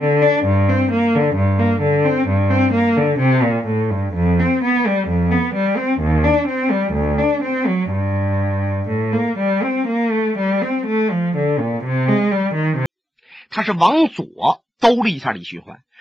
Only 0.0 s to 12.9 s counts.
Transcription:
0.00 D3
0.22 D4
0.45 G2
0.69 C4
0.92 A#3
1.15 D3
1.35 G2
1.59 A#3
1.81 D3
2.05 C4
2.28 G2
2.50 C4
2.73 A#3
2.96 D3
3.19 C3
3.43 A#2
3.66 A2
3.90 G2
4.14 F2
4.39 C4
4.64 B3
4.87 G3
5.08 F2
5.32 B3
5.55 G3
5.77 C4
6.00 D#2
6.24 D4
6.47 C4
6.70 G3
6.92 D2
7.19 D4
7.43 C4
7.67 F#3
7.91 G2
8.88 A2
9.13 A#3
9.38 G3
9.63 C4
9.87 A#3
10.12 A3
10.38 G3
10.62 C4
10.87 A3
11.11 F3
11.36 D3
11.60 A#2
11.84 C3
12.08 G#3
12.31 G3
12.55 D#3
12.77 C3

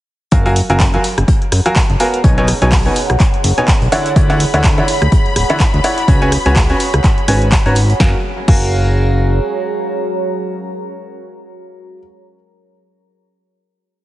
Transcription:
0.31 F#1 F#3 F#4 G#4 A#4 F5 G#5, kick, closed hi-hat
0.45 F#3 F#4 A#4 F5 F#5 G#5, closed hi-hat
0.50 C#5
0.56 closed hi-hat, open hi-hat
0.70 F#1 F#3 F#4 A#4 F5 G#5, closed hi-hat
0.79 kick, snare, clap, closed hi-hat
0.94 F#3 F#4 A#4 F5 G#5, closed hi-hat
1.00 A#5
1.04 closed hi-hat, open hi-hat
1.18 F#1, cross-stick, closed hi-hat
1.28 kick, closed hi-hat
1.42 closed hi-hat
1.52 F#2, cross-stick, closed hi-hat, open hi-hat
1.66 F#3 F#4 A#4 F5 G#5, closed hi-hat
1.76 kick, snare, clap, closed hi-hat
1.90 F#1, closed hi-hat
2.00 B3 F#4 A#4 F5 G#5, closed hi-hat, open hi-hat
2.14 closed hi-hat
2.24 B1 B2 D#4 B4 C#5 G#5, kick, closed hi-hat
2.38 B2 D#4 B4 C#5 G#5, closed hi-hat
2.47 cross-stick, closed hi-hat, open hi-hat
2.62 B1 B2 D#4 B4 C#5 G#5, closed hi-hat
2.72 kick, snare, clap, closed hi-hat, open hi-hat
2.86 B2 D#4 B4 C#5 G#5, closed hi-hat
2.96 closed hi-hat, open hi-hat
3.10 B1, cross-stick, closed hi-hat
3.20 kick, clap, closed hi-hat
3.34 closed hi-hat
3.44 F#1, closed hi-hat, open hi-hat
3.58 B2 D#4 B4 C#5 G#5, closed hi-hat
3.68 kick, snare, clap, closed hi-hat
3.82 B1, closed hi-hat
3.92 D3 E4 C#5 D5 F#5, closed hi-hat, open hi-hat
4.06 closed hi-hat
4.16 D2 D3 E4 C#5 D5 F#5 B5, kick, closed hi-hat
4.24 B5
4.30 D3 E4 C#5 D5 F#5, closed hi-hat
4.40 closed hi-hat, open hi-hat
4.54 D2 D3 E4 C#5 D5 F#5, closed hi-hat
4.64 kick, snare, clap, closed hi-hat
4.78 D3 E4 C#5 D5 F#5, closed hi-hat
4.88 closed hi-hat, open hi-hat
5.02 D2, cross-stick, closed hi-hat
5.12 kick, closed hi-hat
5.26 closed hi-hat
5.36 D1, cross-stick, closed hi-hat, open hi-hat
5.50 D3 E4 C#5 D5 F#5, closed hi-hat
5.60 kick, snare, clap, closed hi-hat
5.74 D2, closed hi-hat
5.84 E4 C#5 D5 F#5, closed hi-hat, open hi-hat
5.98 closed hi-hat
6.08 C#2 C#4 F#4 B4 C#5 G#5, kick, closed hi-hat
6.22 C#4 F#4 B4 C#5 G#5, closed hi-hat
6.32 cross-stick, closed hi-hat, open hi-hat
6.46 C#2 C#4 F#4 B4 C#5 G#5, closed hi-hat
6.56 kick, snare, clap, closed hi-hat, open hi-hat
6.70 C#4 F#4 B4 C#5 G#5, closed hi-hat
6.80 closed hi-hat, open hi-hat
6.94 C#2, cross-stick, closed hi-hat
7.04 kick, clap, closed hi-hat
7.18 closed hi-hat
7.28 G#1 C#4 F#4 B4 C#5 G#5, closed hi-hat, open hi-hat
7.42 closed hi-hat
7.52 kick, snare, clap, closed hi-hat
7.65 G#1 C#4 F#4 B4 C#5 A#5, closed hi-hat
7.75 closed hi-hat, open hi-hat
7.90 closed hi-hat
8.00 F#1 F#4 G#4 A#4 F5 G#5, kick, snare
8.08 C#5
8.16 F#4
8.22 A#5
8.48 F#1 F#4 A#4 F5 G#5, kick, crash

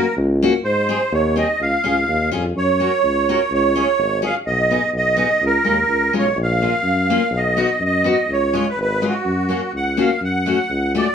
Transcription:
Already playing: A#4
0.17 C#2
0.43 A#3 C#4 F#4
0.64 G#2 C5
0.89 C4 D#4 G#4
1.12 D#2 C#5
1.36 C4 D#4 G#4 D#5
1.60 C#2 F5
1.84 C#2 C#4 F4 G#4
2.07 D#2
2.31 F2 C#4 F4 G#4
2.55 F#2 C#5
2.80 C#4 F#4 A#4
3.03 C#2
3.29 C#4 F#4 A#4
3.51 C#2 C#5
3.76 C#4 F4 G#4
3.98 G#1
4.22 C#4 F4 G#4 F5
4.46 B1 D#5
4.71 B3 D#4 G#4
4.93 B1 D#5
5.17 B3 D#4 G#4
5.41 C#2
5.46 A#4
5.64 D#2 G#3 C#4 F4
5.88 C#2
6.13 B1 G#3 C#4 F4
6.18 C#5
6.36 A#1
6.43 F5
6.62 A#3 C#4 F4
6.83 F#2
7.10 A#3 C#4 F4
7.30 B1
7.37 D#5
7.57 B3 D#4 F#4
7.79 F#2
7.85 D#5
8.04 B3 D#4 F#4
8.11 D#5
8.28 C#2
8.32 C#5
8.53 G#3 C#4 F4
8.69 B4
8.77 G#1
8.81 B4
9.02 G#3 C#4 F4
9.08 F#4
9.25 F#2
9.49 A#3 C#4 F#4
9.72 C#2 F#5
9.97 A#3 C#4 F#4 F5
10.21 F#2 F#5
10.46 A3 C#4 F#4
10.70 C#2
10.95 A3 C#4 F#4 D5

